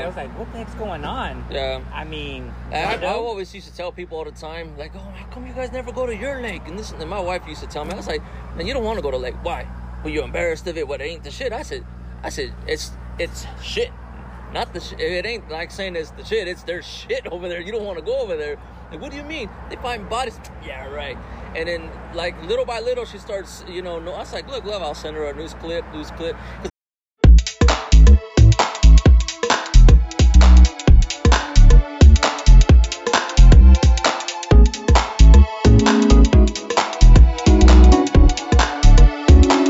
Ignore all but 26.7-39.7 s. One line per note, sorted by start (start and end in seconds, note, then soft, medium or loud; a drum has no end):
27.24 27.37 A1 medium
27.24 29.06 A4 medium
27.24 kick loud
27.33 29.71 E5 medium
27.38 closed hi-hat soft
27.47 open hi-hat loud
27.55 29.71 B5 medium
27.61 kick medium
27.61 cross-stick medium
27.61 closed hi-hat medium
27.69 clap loud
27.92 28.05 A1 loud
27.92 open hi-hat loud
28.07 28.14 C#2 medium
28.07 29.71 C#6 medium
28.07 cross-stick medium
28.07 closed hi-hat medium
28.37 28.50 A2 medium
28.37 kick loud
28.37 open hi-hat loud
28.52 closed hi-hat medium
28.60 clap loud
28.75 closed hi-hat soft
28.83 28.96 A1 medium
28.83 open hi-hat loud
28.98 closed hi-hat medium
29.06 31.39 E4 medium
29.06 kick loud
29.20 closed hi-hat soft
29.28 open hi-hat loud
29.43 cross-stick medium
29.43 open hi-hat medium
29.51 31.39 B4 medium
29.51 clap loud
29.66 closed hi-hat soft
29.74 29.87 E1 loud
29.74 open hi-hat loud
29.78 32.47 F#5 medium
29.78 31.36 G#5 medium
29.89 29.96 G#1 medium
29.89 kick loud
29.89 cross-stick medium
29.89 closed hi-hat medium
30.11 closed hi-hat soft
30.19 kick medium
30.19 open hi-hat loud
30.34 30.63 B1 medium
30.34 closed hi-hat medium
30.42 clap loud
30.57 closed hi-hat soft
30.65 33.31 D4 medium
30.65 open hi-hat loud
30.79 closed hi-hat medium
30.87 31.01 D1 loud
30.87 kick loud
31.02 closed hi-hat soft
31.10 33.31 A4 medium
31.10 open hi-hat loud
31.25 kick medium
31.25 cross-stick medium
31.25 closed hi-hat medium
31.33 clap loud
31.49 33.10 E5 medium
31.56 31.69 D1 loud
31.56 open hi-hat loud
31.70 31.77 F#1 medium
31.70 cross-stick medium
31.70 closed hi-hat medium
32.01 32.14 D2 medium
32.01 kick loud
32.01 open hi-hat loud
32.16 closed hi-hat medium
32.24 clap loud
32.39 closed hi-hat soft
32.46 32.60 F1 medium
32.46 34.51 F4 medium
32.46 open hi-hat medium
32.61 closed hi-hat medium
32.69 kick loud
32.77 34.51 C5 medium
32.84 closed hi-hat soft
32.92 open hi-hat loud
33.06 35.25 A5 medium
33.06 cross-stick medium
33.06 open hi-hat medium
33.15 clap loud
33.29 34.51 G5 medium
33.29 closed hi-hat soft
33.37 33.50 F1 loud
33.37 open hi-hat loud
33.52 33.59 A1 medium
33.52 kick loud
33.52 cross-stick medium
33.52 closed hi-hat medium
33.60 33.73 C2 loud
33.75 closed hi-hat soft
33.83 kick medium
33.83 open hi-hat medium
33.97 closed hi-hat medium
34.05 clap loud
34.20 closed hi-hat soft
34.28 open hi-hat medium
34.43 closed hi-hat medium
34.51 34.64 A1 loud
34.51 34.60 A3 medium
34.51 34.60 B3 medium
34.51 34.61 C#4 medium
34.51 34.61 G#4 medium
34.51 36.33 A4 medium
34.51 kick loud
34.66 closed hi-hat soft
34.74 open hi-hat loud
34.80 36.98 E5 medium
34.80 36.98 C#6 medium
34.88 kick medium
34.88 cross-stick medium
34.88 closed hi-hat medium
34.96 clap loud
35.19 35.32 A1 loud
35.19 open hi-hat loud
35.34 35.41 C#2 medium
35.34 36.98 B5 medium
35.34 cross-stick medium
35.34 closed hi-hat medium
35.65 35.78 A2 medium
35.65 36.08 A3 medium
35.65 36.08 B3 medium
35.65 36.08 C#4 medium
35.65 36.08 G#4 medium
35.65 kick loud
35.65 open hi-hat loud
35.79 closed hi-hat medium
35.87 clap loud
36.02 closed hi-hat soft
36.10 36.23 A1 medium
36.10 36.20 A3 medium
36.10 36.20 B3 medium
36.10 36.20 C#4 medium
36.10 36.20 G#4 loud
36.10 open hi-hat loud
36.25 closed hi-hat medium
36.33 36.42 G#3 medium
36.33 36.42 D#4 medium
36.33 36.42 E4 medium
36.33 38.53 E4 medium
36.33 36.42 F#4 medium
36.33 kick loud
36.48 closed hi-hat medium
36.54 38.66 B4 medium
36.54 open hi-hat loud
36.70 39.69 F#5 loud
36.70 cross-stick medium
36.70 open hi-hat medium
36.78 clap loud
36.86 38.66 G#5 medium
36.93 closed hi-hat soft
37.01 37.14 E1 loud
37.01 open hi-hat loud
37.16 37.23 G#1 medium
37.16 kick loud
37.16 cross-stick medium
37.16 closed hi-hat medium
37.38 closed hi-hat soft
37.46 37.90 G#3 medium
37.46 37.90 D#4 medium
37.46 37.90 E4 medium
37.46 37.90 F#4 medium
37.46 kick medium
37.46 open hi-hat loud
37.61 37.91 B1 medium
37.61 closed hi-hat medium
37.69 clap loud
37.84 closed hi-hat medium
37.92 38.01 C#4 medium
37.92 38.01 D4 medium
37.92 39.69 D4 medium
37.92 38.01 E4 medium
37.92 38.01 F#4 loud
37.92 open hi-hat loud
38.07 39.69 A4 medium
38.07 closed hi-hat medium
38.15 38.28 D1 loud
38.15 38.24 C#4 medium
38.15 38.24 D4 medium
38.15 38.24 E4 medium
38.15 38.24 F#4 medium
38.15 kick loud
38.29 closed hi-hat medium
38.37 open hi-hat loud
38.52 kick medium
38.52 cross-stick medium
38.52 closed hi-hat medium
38.60 clap loud
38.76 39.69 E5 medium
38.83 38.96 D1 loud
38.83 open hi-hat loud
38.98 39.05 F#1 medium
38.98 cross-stick medium
38.98 closed hi-hat medium
39.28 39.41 D2 medium
39.28 39.69 C#4 medium
39.28 39.69 D4 medium
39.28 39.69 E4 medium
39.28 39.69 F#4 medium
39.28 kick loud
39.28 open hi-hat loud
39.43 closed hi-hat medium
39.51 clap loud
39.66 closed hi-hat medium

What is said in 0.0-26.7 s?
I was like, what the heck's going on? yeah. I mean, I, I always used to tell people all the time, like, "Oh, how come you guys never go to your lake?" And this, and my wife used to tell me, I was like, "Man, you don't want to go to lake. Why? Well, you're embarrassed of it. What it ain't the shit?" I said, "I said it's it's shit, not the shit. It ain't like saying it's the shit. It's their shit over there. You don't want to go over there. Like, what do you mean? They find bodies? Yeah, right. And then, like little by little, she starts, you know. No, I was like, "Look, love, I'll send her a news clip, news clip." Because